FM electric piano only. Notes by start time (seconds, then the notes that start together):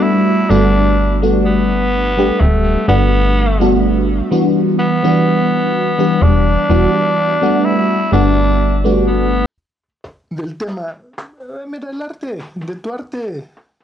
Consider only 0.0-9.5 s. Already playing: G3 A3 B3 D4 F#4
0.49 G3 A3 B3 D4 F#4
1.22 G3 A3 B3 D4 F#4
2.17 G3 A3 B3 D4 G4
2.88 G3 A3 B3 D4 F#4
3.60 G3 A3 B3 D4 F#4
4.31 E3 G3 B3 D4 F#4
5.03 E3 G3 B3 D4 F#4
5.98 E3 G3 B3 D4 G4
6.69 E3 G3 B3 D4 F#4
7.42 G3 A3 B3 D4 F#4
8.12 G3 A3 B3 D4 F#4
8.84 G3 A3 B3 D4 F#4